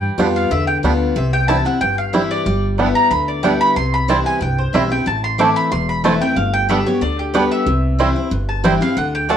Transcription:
Already playing: G3 G5
0.18 F2 G3 B3 D4 F4
0.36 F5
0.51 E2 D3 E5
0.67 G5
0.83 D2 G3 B3 D4 F4
1.16 C2 C3 E5
1.33 G5
1.48 E3 G3 C4 E4 A5
1.65 C4 E4 F#5
1.81 G1 G2 G5
1.98 F5
2.13 E3 G3 C4 E4 E5
2.31 D5
2.46 G1 G3
2.78 G3 B3 D4 E4 B4 G5
2.95 A#5
3.11 D2 D3 B5
3.28 D5
3.43 G3 B3 D4 E4 B4 G5
3.61 B5
3.76 C2 C3 C6
3.94 B5
4.08 E3 G3 C4 E4 C5 G5 A5
4.26 G#5
4.41 C2 G2 G5
4.58 C5
4.73 B1 E3 G3 C4 E4 C5 E5 G5
4.90 C4 E4 G5
5.06 A1 A2 A5
5.24 C6
5.38 E3 A3 C4 E4 C5 A5 D6
5.56 B5
5.71 E1 E2 C6
5.89 B5
6.04 E3 A3 C4 E4 C5 A5
6.21 C4 E4 G5
6.36 G1 G2 F5
6.53 G5
6.68 D3 G3 B3 D4 G4 D5 E5 G5
6.86 B3 G4 C#5
7.01 D2 D3 D5
7.19 G4
7.34 D3 G3 B3 D4 G4 B4 D5 G5
7.51 E5
7.66 C2 C3
7.98 E3 G3 C4 E4 C5 G5
8.16 C4 E4
8.31 G1 G2
8.49 A5
8.63 E3 G3 C4 E4 C5 G5
8.81 C4 E4 F5
8.97 D2 D3 F#5
9.15 G5
9.29 D3 A3 D4 F#4 D5 A5

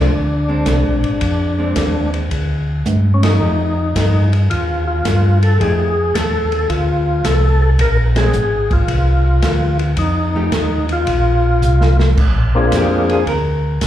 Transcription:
Already playing: D4
0.13 D2
0.48 G#3 C4 D4
0.66 C2, kick, snare, hi-hat pedal, ride
0.86 A#1
1.03 G#1, ride
1.21 F2, kick, ride
1.58 G#3 C4 D4
1.76 D#2, kick, snare, hi-hat pedal, ride
2.14 ride
2.31 D2, kick, ride
2.86 G2, hi-hat pedal, high tom
3.14 C#4
3.23 D#4, snare, ride
3.41 F2 F3 A3 D#4 G4
3.95 G2, kick, snare, hi-hat pedal, ride
4.33 ride
4.50 D#2 F4, kick, ride
4.87 F4
5.05 G2, kick, snare, hi-hat pedal, ride
5.43 A4, ride
5.60 F2 F3 A3 D#4 G4 G#4, kick, ride
6.14 D#2 A4, kick, snare, hi-hat pedal, ride
6.52 ride
6.70 D2 F4, kick, ride
7.24 C2 A4, kick, snare, hi-hat pedal, ride
7.62 A4
7.78 A#1 A#4, kick, ride
8.15 G#3 C4 D4 G#4, snare, ride
8.33 G#1, hi-hat pedal
8.71 F4, kick, ride
8.88 C2, kick, ride
9.42 D2, kick, snare, hi-hat pedal, ride
9.79 ride
9.97 F2 D#4, kick, ride
10.35 F3 A3 D#4 G4
10.52 D#2, kick, snare, hi-hat pedal, ride
10.89 F4, ride
11.07 A#1, kick, ride
11.62 C2, hi-hat pedal
11.81 snare
11.99 snare
12.17 A#1, kick, crash
12.55 A#3 C4 D4 F4 G#4
12.72 F2, kick, snare, hi-hat pedal, ride
12.76 G4
13.09 G#4, ride
13.26 D2 A#4, kick, ride
13.81 A#1, kick, snare, hi-hat pedal, ride

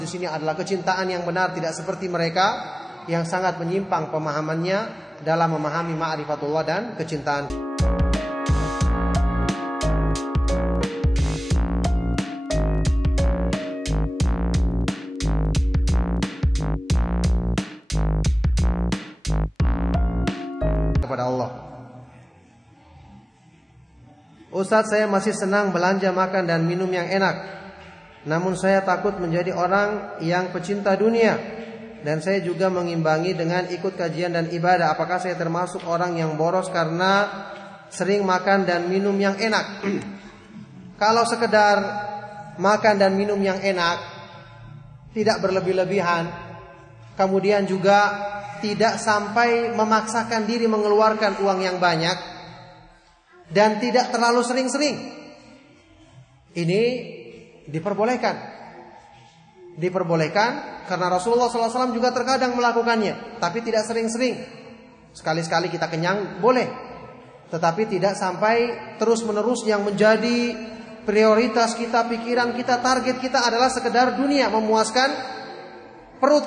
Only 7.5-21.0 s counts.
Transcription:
Already playing: A#3 C#4 F4 G#4 C#5 D#5
7.78 A#1 A#4 C#5, kick, closed hi-hat
7.99 kick
8.13 C#4 D#5, snare, closed hi-hat
8.46 G#1, kick, open hi-hat
8.81 A#1 C#4, kick, closed hi-hat
9.15 F4 F5, kick, closed hi-hat
9.49 C#4, snare, closed hi-hat
9.81 G#1 G#4 D#5, closed hi-hat
10.15 C#4, closed hi-hat
10.35 kick
10.48 A#1 A#4 C#5, closed hi-hat
10.81 C#4 A#4, snare, closed hi-hat
11.04 kick
11.16 G#1, kick, open hi-hat
11.50 A#1 C#4, kick, closed hi-hat
11.83 D#4 F5, kick, closed hi-hat
12.18 C#4, snare, closed hi-hat
12.50 G#1 F#4 D#5, closed hi-hat
12.85 C#4, kick, closed hi-hat
13.05 kick
13.18 A#1 A#4 C#5, kick, closed hi-hat
13.51 C#4 D#5, snare, closed hi-hat
13.86 G#1, closed hi-hat
14.20 A#1, kick, closed hi-hat
14.54 kick, closed hi-hat
14.88 snare, closed hi-hat
15.20 G#1, closed hi-hat
15.55 kick, closed hi-hat
15.74 kick
15.87 A#1, kick, closed hi-hat
16.23 snare, closed hi-hat
16.43 kick
16.55 G#1, closed hi-hat
16.90 A#1, kick, closed hi-hat
17.24 kick, closed hi-hat
17.58 snare, closed hi-hat
17.90 G#1, closed hi-hat
18.24 kick, closed hi-hat
18.44 kick
18.57 A#1, kick, closed hi-hat
18.92 snare, closed hi-hat
19.25 G#1, closed hi-hat
19.60 A#1 C#4, kick
19.94 F4 F5, kick
20.27 C#4, snare
20.61 G#1 G#4 D#5
20.95 C#4, kick

